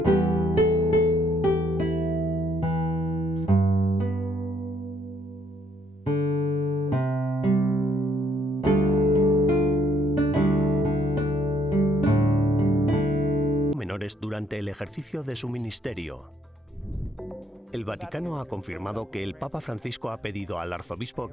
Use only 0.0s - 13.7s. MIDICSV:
0, 0, Header, 1, 2, 480
1, 0, Start_track
1, 0, Tempo, 858369
1, 25, Time_signature, 4, 2, 24, 8
1, 7678, End_track
2, 0, Start_track
2, 0, Title_t, "Nylon-string guitar"
2, 0, Program_c, 0, 24
2, 24, Note_on_c, 0, 40, 65
2, 27, Note_on_c, 0, 52, 44
2, 33, Note_on_c, 0, 55, 49
2, 36, Note_on_c, 0, 59, 49
2, 41, Note_on_c, 0, 67, 93
2, 318, Note_off_c, 0, 67, 0
2, 320, Note_on_c, 0, 69, 93
2, 511, Note_off_c, 0, 69, 0
2, 518, Note_on_c, 0, 69, 86
2, 796, Note_off_c, 0, 69, 0
2, 804, Note_on_c, 0, 67, 82
2, 993, Note_off_c, 0, 67, 0
2, 1004, Note_on_c, 0, 64, 74
2, 1461, Note_off_c, 0, 52, 0
2, 1467, Note_on_c, 0, 52, 57
2, 1923, Note_off_c, 0, 40, 0
2, 1924, Note_off_c, 0, 52, 0
2, 1946, Note_on_c, 0, 43, 66
2, 1956, Note_off_c, 0, 64, 0
2, 2230, Note_off_c, 0, 59, 0
2, 2235, Note_off_c, 0, 55, 0
2, 2237, Note_on_c, 0, 59, 52
2, 3390, Note_on_c, 0, 50, 54
2, 3844, Note_off_c, 0, 43, 0
2, 3847, Note_off_c, 0, 59, 0
2, 3869, Note_off_c, 0, 50, 0
2, 3869, Note_on_c, 0, 48, 70
2, 4158, Note_on_c, 0, 55, 56
2, 4805, Note_off_c, 0, 48, 0
2, 4828, Note_on_c, 0, 38, 74
2, 4831, Note_off_c, 0, 55, 0
2, 4835, Note_on_c, 0, 50, 57
2, 4838, Note_on_c, 0, 55, 57
2, 4841, Note_on_c, 0, 65, 57
2, 4846, Note_on_c, 0, 69, 67
2, 5111, Note_off_c, 0, 55, 0
2, 5118, Note_on_c, 0, 55, 51
2, 5298, Note_off_c, 0, 65, 0
2, 5305, Note_on_c, 0, 65, 85
2, 5686, Note_off_c, 0, 65, 0
2, 5688, Note_on_c, 0, 62, 72
2, 5773, Note_off_c, 0, 69, 0
2, 5780, Note_on_c, 0, 64, 91
2, 5781, Note_off_c, 0, 38, 0
2, 5785, Note_off_c, 0, 50, 0
2, 5787, Note_off_c, 0, 55, 0
2, 5787, Note_off_c, 0, 62, 0
2, 5787, Note_on_c, 0, 38, 70
2, 5791, Note_on_c, 0, 50, 47
2, 5795, Note_on_c, 0, 55, 48
2, 5795, Note_on_c, 0, 62, 47
2, 6063, Note_off_c, 0, 50, 0
2, 6065, Note_on_c, 0, 50, 58
2, 6245, Note_off_c, 0, 62, 0
2, 6247, Note_on_c, 0, 62, 87
2, 6545, Note_off_c, 0, 55, 0
2, 6552, Note_on_c, 0, 55, 47
2, 6721, Note_off_c, 0, 62, 0
2, 6728, Note_on_c, 0, 62, 76
2, 6743, Note_off_c, 0, 64, 0
2, 6745, Note_on_c, 0, 45, 66
2, 7031, Note_off_c, 0, 55, 0
2, 7040, Note_on_c, 0, 55, 42
2, 7203, Note_on_c, 0, 64, 83
2, 7221, Note_off_c, 0, 50, 0
2, 7225, Note_off_c, 0, 45, 0
2, 7228, Note_on_c, 0, 50, 57
2, 7678, Note_off_c, 0, 38, 0
2, 7678, Note_off_c, 0, 50, 0
2, 7678, Note_off_c, 0, 55, 0
2, 7678, Note_off_c, 0, 62, 0
2, 7678, Note_off_c, 0, 64, 0
2, 7678, End_track
0, 0, End_of_file